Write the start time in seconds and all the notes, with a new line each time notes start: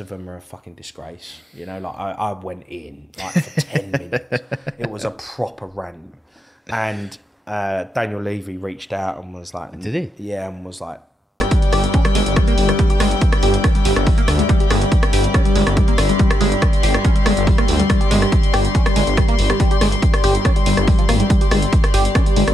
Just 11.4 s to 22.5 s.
Already playing: G2 G3 G4 D5 G5
11.41 cross-stick, closed hi-hat
11.51 kick, closed hi-hat
11.62 closed hi-hat
11.73 G1 G4, cross-stick, open hi-hat
11.84 closed hi-hat
11.94 C#4, kick, closed hi-hat
12.05 G3, cross-stick, closed hi-hat
12.15 G1 G#3, open hi-hat
12.26 G1, closed hi-hat
12.36 G3, kick, cross-stick, closed hi-hat
12.48 A#3, closed hi-hat
12.58 G1, open hi-hat
12.69 G3, cross-stick, closed hi-hat
12.79 G3, kick, closed hi-hat
12.90 G4, closed hi-hat
13.00 G1 G#3, cross-stick, open hi-hat
13.11 closed hi-hat
13.21 kick, closed hi-hat
13.32 cross-stick, closed hi-hat
13.43 G1 G4, open hi-hat
13.54 closed hi-hat
13.64 C#4, kick, cross-stick, closed hi-hat
13.75 G3, closed hi-hat
13.85 G1 G4, open hi-hat
13.96 G1, cross-stick, closed hi-hat
14.07 G3, kick, open hi-hat
14.18 A#3, closed hi-hat
14.28 D2, cross-stick, open hi-hat
14.39 G#3, closed hi-hat
14.49 G3, kick, closed hi-hat
14.60 G4, closed hi-hat
14.70 G1 G#3, cross-stick, open hi-hat
14.82 closed hi-hat
14.92 kick, closed hi-hat
15.03 cross-stick, closed hi-hat
15.13 G1 G4, open hi-hat
15.24 closed hi-hat
15.34 C#4, kick, cross-stick, closed hi-hat
15.45 G3, closed hi-hat
15.56 G1 G#3, open hi-hat
15.67 G1, cross-stick, closed hi-hat
15.77 G3, kick, closed hi-hat
15.88 A#3 C6, closed hi-hat
15.98 G1, cross-stick, open hi-hat
16.09 G3, closed hi-hat
16.19 G3, kick, closed hi-hat
16.30 G4, cross-stick, closed hi-hat
16.41 G1 G#3, open hi-hat
16.52 closed hi-hat
16.62 kick, cross-stick, closed hi-hat
16.73 closed hi-hat
16.83 G1 G4, open hi-hat
16.94 cross-stick, closed hi-hat
17.04 C#4, kick, closed hi-hat
17.15 G3, closed hi-hat
17.26 G1 G#3, cross-stick, open hi-hat
17.37 G1, closed hi-hat
17.47 G3, kick, open hi-hat
17.58 A#3, cross-stick, closed hi-hat
17.68 D2, open hi-hat
17.79 G3, closed hi-hat
17.89 G3, kick, cross-stick, closed hi-hat
18.01 G4, closed hi-hat
18.11 G1 G#3, open hi-hat
18.22 cross-stick, closed hi-hat
18.32 kick, closed hi-hat
18.43 closed hi-hat
18.53 G1 G4, cross-stick, open hi-hat
18.65 closed hi-hat
18.75 C#4, kick, closed hi-hat
18.86 G3, cross-stick, closed hi-hat
18.96 G1 G#3, open hi-hat
19.07 G1, closed hi-hat
19.17 G3, kick, cross-stick, closed hi-hat
19.28 A#3, closed hi-hat
19.39 G1, open hi-hat
19.50 G3, cross-stick, closed hi-hat
19.60 G3, kick, closed hi-hat
19.71 G4, closed hi-hat
19.81 G1 G#3, cross-stick, open hi-hat
19.92 closed hi-hat
20.02 kick, closed hi-hat
20.14 cross-stick, closed hi-hat
20.24 G1 G4, open hi-hat
20.35 closed hi-hat
20.45 C#4, kick, cross-stick, closed hi-hat
20.56 G3, closed hi-hat
20.66 G1 G3, open hi-hat
20.77 G1, cross-stick, closed hi-hat
20.87 G3, kick, open hi-hat
20.99 F3, closed hi-hat
21.09 G#1 A#3, cross-stick, open hi-hat
21.20 G3, closed hi-hat
21.30 G2 G3, kick, closed hi-hat
21.41 G4, closed hi-hat
21.51 G1 G#3, cross-stick, open hi-hat
21.62 closed hi-hat
21.73 kick, closed hi-hat
21.84 cross-stick, closed hi-hat
21.94 G1 G4, open hi-hat
22.05 closed hi-hat
22.15 C#4, kick, cross-stick, closed hi-hat
22.26 G3, closed hi-hat
22.36 G1 G#3, open hi-hat
22.47 G1, cross-stick, closed hi-hat